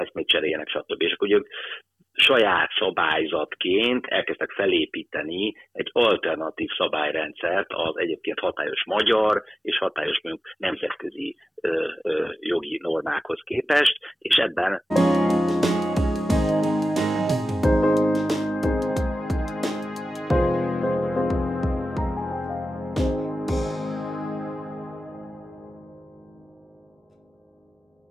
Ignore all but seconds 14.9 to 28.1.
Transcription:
Already playing: F2 F3 G#3 C#4 D#4 F4 G#4 D#5
14.96 F3 G#3 C#4 G#4 C#5, ride
15.15 ride
15.29 G#3 C#4 G#4, ride
15.48 snare, ride
15.62 F3 G#3 C#4 G#4, snare, ride
15.82 ride
15.95 G#3 C#4 G#4, kick, ride
16.16 ride
16.29 G#2 D#3 G#3 C4 D#4 G#4, kick, ride
16.49 ride
16.62 G#3 C4 D#4 G#4, ride
16.82 ride
16.96 G#2 D#3 G#3 C4 D#4 G#4, snare, ride
17.15 high tom
17.29 G#3 C4 D#4 G#4, mid tom, open hi-hat, ride
17.49 floor tom, ride
17.63 G#1 G#2 D#3 G#3 C4 D#4 G#4 C5, kick, closed hi-hat
17.82 C4 D#4 G#4 C5
17.97 closed hi-hat
18.15 snare, closed hi-hat
18.30 snare, closed hi-hat
18.63 C4 D#4 G#4 C5, kick, closed hi-hat
18.82 closed hi-hat
18.96 kick, closed hi-hat
19.30 kick, closed hi-hat
19.48 closed hi-hat
19.63 snare, closed hi-hat
19.82 closed hi-hat
19.96 closed hi-hat
20.15 closed hi-hat
20.30 F1 F2 F3 C4 F4 G#4 C5, kick
20.82 C4 F4 G#4 C5
21.15 C4 F4 G#4 C5
21.30 kick
21.63 kick
21.97 A#5, kick
22.17 G#5
22.31 G5
22.49 F5
22.96 G#1 D#3 G#3 C4 D#4 G#4 C5, kick, snare
23.47 G#1 C4 D#4 G#4, kick, crash
23.52 C5

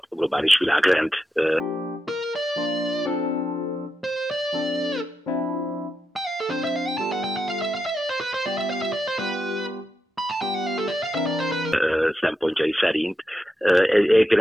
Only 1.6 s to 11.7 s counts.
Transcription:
Already playing: F3 A#3 D4 G4
2.08 A#4
2.35 D5
2.56 F3 A#3 D4 F4
3.05 F3 C4 D4 A4
4.04 C5
4.31 D5
4.52 F3 C4 D4 A4
5.26 F3 C4 D4 E4
6.16 G5
6.27 F5
6.40 A4
6.49 F3 C4 D4 C5
6.64 E5
6.76 F5
6.88 G5
6.98 G3 B3 F4 A4 A5
7.12 F#5
7.24 G5
7.37 F#5
7.48 F5
7.62 E5
7.75 F5
7.86 E5
7.97 D5
8.09 C5
8.21 B4
8.34 C5
8.46 G3 B3 F4 G4 D5
8.58 E5
8.70 F5
8.82 E5
8.93 D5
9.08 C5
9.19 G3 B3 F4 G4 B4
10.18 B5
10.29 A5
10.41 G3 B3 F4 G4 G5
10.54 F#5
10.66 F5
10.78 A4
10.88 D5
11.03 F5
11.14 E3 C4 D4 A#4 E5
11.26 D5
11.39 C5
11.52 B4
11.65 A#4

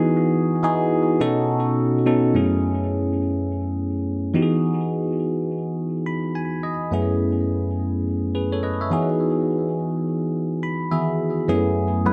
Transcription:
Already playing: E3 B3 D#4 F#4 G#4
0.63 E3 B3 D#4 F#4 G#4
1.20 B2 C#4 D#4 F#4 A4
2.06 B2 C#4 D#4 F#4 A4
2.34 F#2 A3 B3 C#4 E4 G#4
4.34 E3 B3 D#4 F#4 G4
4.42 G#4
6.06 B5
6.35 G#5
6.63 D#5
6.91 F#2 A3 B3 C#4 E4 G#4
8.35 G#4 B4
8.52 A4 C#5
8.63 B4 D#5
8.81 C#5 E5
8.90 E3 B3 D#4 F#4 G#4
10.63 B5
10.91 D#3 E3 B3 F#4 G#4 E5
11.48 F#2 G#3 B3 C#4 E4 G#4
11.55 A3
12.05 F#2 A3 B3 C#4 E4 B4

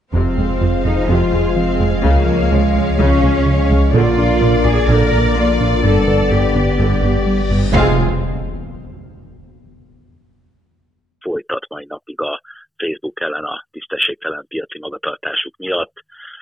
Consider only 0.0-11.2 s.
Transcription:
0.11 F1 F2 C3 F3 G#3 C4 F4 G#4 C5 F5
0.37 F2 G#3
0.61 F2 F3 F4
0.84 F2 G#3 D#4 F4
1.08 F2 C3 F3 F4
1.32 F2 G#3 F4
1.56 F3 C4
1.79 F2 G#3
1.92 C4
2.03 C#2 C#3 A#3 C#5
2.27 C#2 F3 G#3
2.51 C#2 F3 G#3 C#4
2.74 C#2 G#3 C#4
2.98 C#2 C#3 C#4
3.22 C#2 G#3 C#4
3.46 C#3
3.70 C#2 F3 G#3
3.93 A#1 A#2 D3 A#3 D4 F4 A#4 D5
4.17 A#1 A#2 A#3 D4
4.41 A#1 A#2 F3 A#4
4.64 A#1 A#2 A#3 G#4 A#4
4.88 A#1 A#2 D3 A#3 A#4
5.12 A#1 A#2 A#3 A#4
5.35 A#3 F4
5.60 A#1 A#2 A#3 D4
5.82 G1 G2 D3 G3 B3 A4 B4, reverse cymbal
6.07 G1 G2 B3
6.30 G1 G2 G3 G4
6.55 G1 G2 B3 G4
6.79 G1 G2 D3 G3
7.03 G1 G2 B3 G4
7.26 G3
7.50 G1 G2 B3
7.73 F1 C3 G#3 C4 F4 G#4 C5 F5, impact

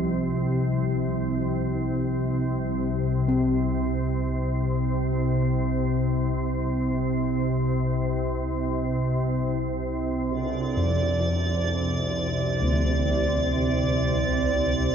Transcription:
Already playing: C2 D2 C3 F3
3.28 C4
10.27 C2 C3
10.31 D5, tam-tam
10.77 F2
12.62 D2

